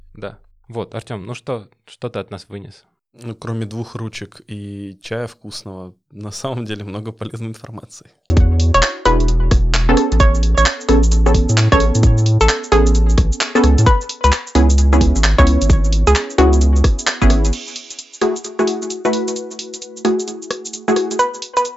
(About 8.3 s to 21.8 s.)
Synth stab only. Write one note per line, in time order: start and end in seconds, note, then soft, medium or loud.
8.30 9.04 D4 medium
8.30 9.04 E4 medium
8.30 9.04 F#4 medium
8.30 9.03 C#5 loud
9.05 9.85 D4 medium
9.05 9.85 E4 medium
9.05 9.85 F#4 medium
9.05 9.85 G#4 medium
9.89 10.87 B3 medium
9.89 10.87 C#4 medium
9.89 10.87 G#4 medium
9.89 10.87 A4 loud
10.89 11.01 B3 medium
10.89 11.01 C#4 medium
10.89 11.01 G#4 medium
10.89 11.01 A4 medium
11.26 11.69 B3 medium
11.26 11.69 C#4 medium
11.26 11.69 G#4 medium
11.26 11.69 A4 medium
11.72 12.70 B3 medium
11.72 12.70 C#4 medium
11.72 12.70 G#4 medium
11.72 12.70 A4 loud
12.72 13.52 B3 medium
12.72 13.52 C#4 medium
12.72 13.52 G#4 medium
12.72 13.52 A4 medium
13.55 13.85 B3 medium
13.55 13.85 C#4 medium
13.55 13.85 G#4 medium
13.55 13.85 A4 loud
14.55 14.68 B3 medium
14.55 14.68 C#4 medium
14.55 14.68 E4 medium
14.55 14.68 G#4 medium
14.93 15.35 B3 medium
14.93 15.35 C#4 medium
14.93 15.35 E4 medium
14.93 15.35 G#4 medium
15.38 16.36 B3 medium
15.38 16.36 C#4 medium
15.38 16.36 E4 medium
15.38 16.36 C#5 loud
16.38 17.18 B3 medium
16.38 17.18 C#4 medium
16.38 17.18 E4 medium
16.38 17.18 G#4 medium
17.22 17.52 B3 medium
17.22 17.52 C#4 medium
17.22 17.52 E4 medium
17.22 17.52 G#4 loud
18.21 18.34 A3 medium
18.21 18.34 E4 medium
18.21 18.34 F#4 medium
18.21 18.34 G#4 medium
18.59 19.01 A3 medium
18.59 19.01 E4 medium
18.59 19.01 F#4 medium
18.59 19.01 G#4 medium
19.05 20.03 A3 medium
19.05 20.03 E4 medium
19.05 20.03 F#4 medium
19.05 20.03 B4 medium
20.05 20.85 A3 medium
20.05 20.85 E4 medium
20.05 20.85 F#4 medium
20.05 20.85 G#4 medium
20.88 21.18 A3 medium
20.88 21.18 E4 medium
20.88 21.18 F#4 medium
20.88 21.18 G#4 loud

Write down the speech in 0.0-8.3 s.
Да. Вот, Артем, ну что, что ты от нас вынес? Ну, кроме двух ручек и чая вкусного, на самом деле много полезной информации.